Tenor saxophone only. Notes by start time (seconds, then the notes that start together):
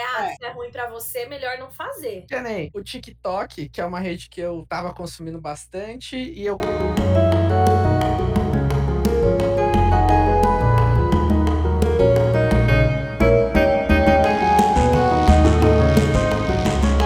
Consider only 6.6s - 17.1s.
Already playing: D#4
6.96 C#4
7.15 E4
7.49 F#4
9.05 A#3
9.22 C#4
9.40 C#4
9.57 G#4
9.91 F#4
10.09 G#4
10.43 B4
11.82 A#3
11.99 C#4
12.33 D#4
12.68 D#4
13.21 E4
13.55 D#4
13.90 D#4
14.07 D#4
14.25 G#4
14.93 F#4
15.28 D#4
15.63 D#4
17.00 G#4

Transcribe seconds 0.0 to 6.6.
Ah, É. se é ruim pra você, melhor não fazer. Que nem o TikTok, que é uma rede que eu tava consumindo bastante, e eu